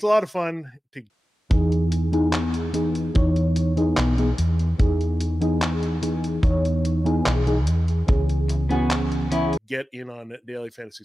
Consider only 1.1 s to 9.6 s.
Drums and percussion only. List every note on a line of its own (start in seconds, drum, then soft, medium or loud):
1.51 kick loud
1.51 closed hi-hat medium
1.72 closed hi-hat soft
1.92 closed hi-hat medium
2.13 closed hi-hat soft
2.33 clap loud
2.33 closed hi-hat medium
2.54 closed hi-hat soft
2.74 closed hi-hat medium
2.95 closed hi-hat soft
3.15 kick loud
3.15 closed hi-hat medium
3.36 closed hi-hat soft
3.56 closed hi-hat medium
3.77 closed hi-hat soft
3.97 clap loud
3.97 closed hi-hat medium
4.18 closed hi-hat soft
4.38 closed hi-hat medium
4.59 closed hi-hat soft
4.80 kick loud
4.80 closed hi-hat medium
5.01 closed hi-hat soft
5.21 closed hi-hat medium
5.42 closed hi-hat soft
5.62 clap loud
5.62 closed hi-hat medium
5.83 closed hi-hat soft
6.03 closed hi-hat medium
6.24 closed hi-hat soft
6.43 kick loud
6.43 closed hi-hat medium
6.65 closed hi-hat soft
6.85 closed hi-hat medium
7.06 closed hi-hat soft
7.26 clap loud
7.26 closed hi-hat medium
7.47 closed hi-hat soft
7.67 closed hi-hat medium
7.88 closed hi-hat soft
8.08 kick loud
8.08 closed hi-hat medium
8.29 closed hi-hat soft
8.49 closed hi-hat medium
8.71 closed hi-hat soft
8.90 clap loud
8.90 closed hi-hat medium
9.12 closed hi-hat soft
9.32 closed hi-hat medium
9.53 closed hi-hat soft